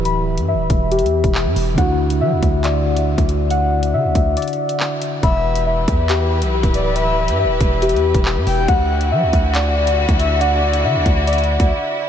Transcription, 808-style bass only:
X:1
M:4/4
L:1/16
Q:1/4=139
K:Em
V:1 name="808-style bass" clef=bass
D,,,3 G,,3/2 D,,,3/2 E,,,3 E,,2 E,,,2 G,, E,,,2 | D,,4 F, D,, D,,6- D,, D,,3- | D,,4 D, D,, D,,2 z8 | E,,,6 E,,4- E,, B,,,2 D,,,3- |
D,,,3 G,,3/2 D,,,3/2 E,,,3 E,,2 E,,,2 G,, E,,,2 | D,,4 F, D,, D,,6- D,, D,,3- | D,,4 D, D,, D,,4- D,, D,, z4 |]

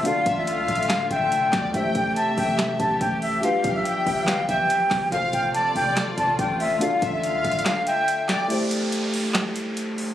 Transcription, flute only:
X:1
M:4/4
L:1/16
Q:1/4=142
K:Am
V:1 name="Flute"
f3 e4- e f2 g6 | e2 g2 a2 g2 z2 a2 g2 e2 | f3 e4- e f2 g6 | f2 g2 a2 g2 z2 a2 g2 e2 |
f3 e4- e f2 g6 | z16 |]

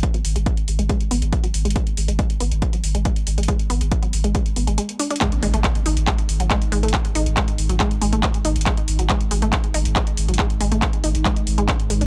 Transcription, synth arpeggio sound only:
X:1
M:4/4
L:1/16
Q:1/4=139
K:none
V:1 name="Synth arpeggio sound" clef=bass
z ^F, z ^G, G, z2 G, G, z B, z2 F, z G, | ^G, z2 G, G, z B, z2 ^F, z G, G, z2 G, | ^G, z B, z2 ^F, z G, G, z B, G, G, z D D | ^G, z G, A, z2 ^D z G, z2 ^F, G, z G, A, |
z2 ^D z ^G, z2 ^F, G, z G, A, z2 D z | ^G, z2 ^F, G, z G, A, z2 ^D z G, z2 F, | ^G, z G, A, z2 ^D z G, z2 G, =D z G, D |]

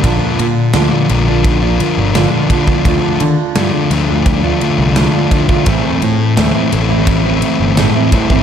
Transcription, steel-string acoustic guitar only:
X:1
M:4/4
L:1/16
Q:1/4=85
K:Dm
V:1 name="Steel-string acoustic guitar"
[B,,D,B,DF]2 [D,B,DF]2 [B,,D,B,DF] [B,DF]2 [B,DF]2 [B,DF]3 [B,,D,B,DF] [B,DF] [D,B,DF] [B,DF] | [D,A,DF]2 [D,A,DF]2 [D,A,DF] [A,DF]2 [A,DF]2 [A,DF]3 [D,A,DF] [A,DF] [D,A,DF] [A,DF] | [A,,E,A,CE]2 [E,A,CE]2 [A,,E,A,CE] [A,CE]2 [A,CE]2 [A,CE]3 [A,,E,A,CE] [A,CE] [E,A,CE] [A,CE] |]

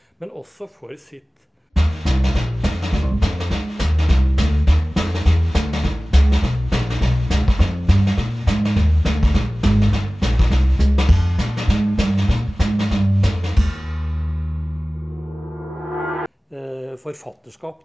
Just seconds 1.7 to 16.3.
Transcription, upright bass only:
X:1
M:4/4
L:1/8
Q:"Swing" 1/4=206
K:Fdor
V:1 name="Upright bass" clef=bass
E,,2 C,,2 B,,,2 F,,2 | (3D,, C,, A,,, F,,2 _D,,2 E,,2 | C,,2 D,,2 E,,2 F,,2 | =E,,2 D,,2 =A,,,2 ^C,,2 |
=B,,,2 _B,,,2 =B,,,2 ^C,, z | F,,2 G,,2 B,,2 A,,2 | E,,2 D,,2 B,,,2 A,,,2 | G,,,2 B,,,2 C,,2 _D,,2 |
F,,2 B,,2 A,,2 G,,2 | B,, z A,,2 G,,2 F,,2 | E,,8- | E,,8 |]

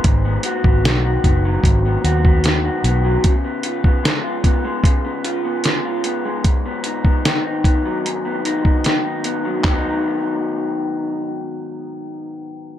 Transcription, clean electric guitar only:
X:1
M:4/4
L:1/16
Q:1/4=75
K:G#dor
V:1 name="Clean electric guitar"
G,, B, F B, D, F B, F, G,, B, F B, D, F B, F, | C, B, E B, G, E B, G, C, B, E B, G, E B, G, | G,, B, D B, D, D B, F, G,, B, D B, D, D B, F, | [G,,D,F,B,D]16 |]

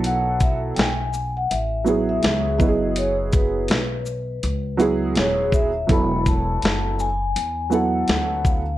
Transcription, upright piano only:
X:1
M:4/4
L:1/8
Q:"Swing 16ths" 1/4=82
K:F#dor
V:1 name="Upright piano"
[F,B,EA]2 z3 [F,B,EG]2 [F,B,EFG]- | [F,B,EFG]2 z3 [F,B,EG]2 z | [F,B,EA]3 z2 [F,B,EA]2 z |]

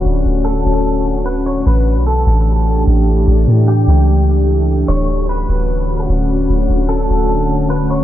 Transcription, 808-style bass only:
X:1
M:4/4
L:1/16
Q:1/4=149
K:D
V:1 name="808-style bass" clef=bass
D,,,2 D,,,4 D,,,8- D,,,2 | A,,,3 B,,,3 A,,,6 A,,,4 | A,,,2 A,,4 C,,8- C,,2 | D,,,6 D,,,6 D,,,4 |
D,,,2 D,,,4 D,,,8- D,,,2 |]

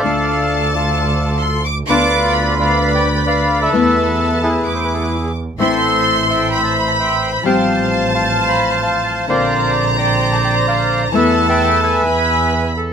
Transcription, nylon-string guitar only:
X:1
M:4/4
L:1/8
Q:1/4=130
K:Ephr
V:1 name="Nylon-string guitar"
[D,A,DF]8 | [D,B,DF]8 | [E,A,B,E]4 z4 | [E,A,CE]8 |
[F,G,CG]8 | [D,_B,CF]8 | [E,A,B,E]4 z4 |]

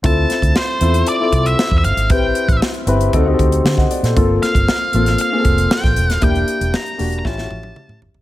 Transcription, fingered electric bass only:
X:1
M:4/4
L:1/16
Q:1/4=116
K:Dm
V:1 name="Fingered electric bass" clef=bass
D,,2 z D,, z2 E,,2 z2 C,,2 z E,, G,,, ^G,,, | A,,,2 z A,,, z2 G,,,2 D,,2 D,,2 D,2 z B,, | G,,,2 z G,,, z2 A,,,2 z2 F,,,2 z A,,, E,,, _E,,, | E,,,2 z E,,, z2 E,,,2 A,,,2 A,,,2 z A,, G,,, ^G,,, |]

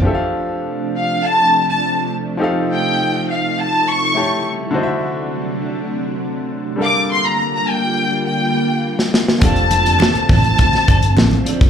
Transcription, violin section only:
X:1
M:4/4
L:1/16
Q:1/4=102
K:F
V:1 name="Violin section"
z6 f2 a3 a3 z2 | z2 g4 f2 a2 _d'4 z2 | z12 z2 d'2 | c' b2 b g4 g6 z2 |
a6 a8 z2 |]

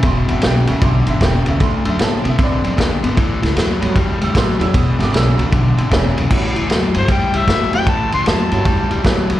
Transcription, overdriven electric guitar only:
X:1
M:4/4
L:1/8
Q:"Swing" 1/4=153
K:Amix
V:1 name="Overdriven electric guitar" clef=bass
[E,,B,,] [E,,B,,] [E,,C,] [E,,C,] [E,,D,] [E,,D,] [E,,C,] [E,,C,] | [D,A,] [D,A,] [D,B,] [D,B,] [D,=C] [D,C] [D,B,] [D,B,] | [A,,E,] [A,,E,] [A,,F,] [A,,F,] [A,,G,] [A,,G,] [A,,F,] [A,,F,] | [E,,B,,] [E,,B,,] [E,,C,] [E,,C,] [E,,D,] [E,,D,] [E,,C,] [E,,C,] |
[A,,E,] [A,,E,] [A,,F,] [A,,F,] [A,,G,] [A,,G,] [A,,F,] [A,,F,] | [A,,E,] [A,,E,] [A,,F,] [A,,F,] [A,,G,] [A,,G,] [A,,F,] [A,,F,] |]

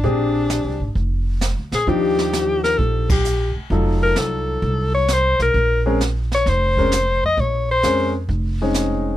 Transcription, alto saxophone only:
X:1
M:4/4
L:1/8
Q:"Swing" 1/4=131
K:Fphr
V:1 name="Alto saxophone"
=D4 z3 A | =G3 B =A G2 z | z B =A3 d c B- | B z2 d c3 e |
d c2 z4 z |]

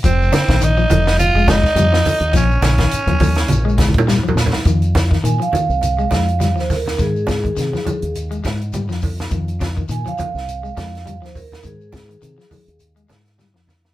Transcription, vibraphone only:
X:1
M:4/4
L:1/16
Q:"Swing 16ths" 1/4=103
K:Fm
V:1 name="Vibraphone"
z16 | z16 | z4 a f8 c B2 | A8 z8 |
z4 a f8 c B2 | A8 z8 |]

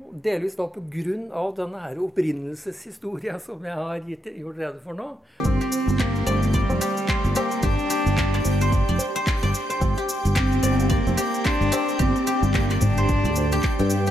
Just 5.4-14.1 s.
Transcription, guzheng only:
X:1
M:4/4
L:1/16
Q:"Swing 16ths" 1/4=110
K:Gm
V:1 name="Guzheng"
z G3 G2 d2 d2 G z c2 G2 | G z G z2 d z c z d z c z d z c | z G3 G2 d2 d2 G z c2 G2 | G z G z2 d z c z d z G z g z G |]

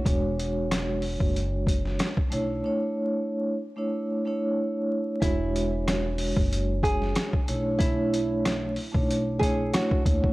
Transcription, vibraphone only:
X:1
M:4/4
L:1/16
Q:"Swing 16ths" 1/4=93
K:Emix
V:1 name="Vibraphone"
[G,DFc]12- [G,DFc] z [A,DEc]2 | [A,DEc]6 z [A,DEc]3 [A,DEc]6 | [G,DFc]12- [G,DFc] z [A,DEc]2 | [A,DEc]6 z [A,DEc]3 [A,DEc]6 |]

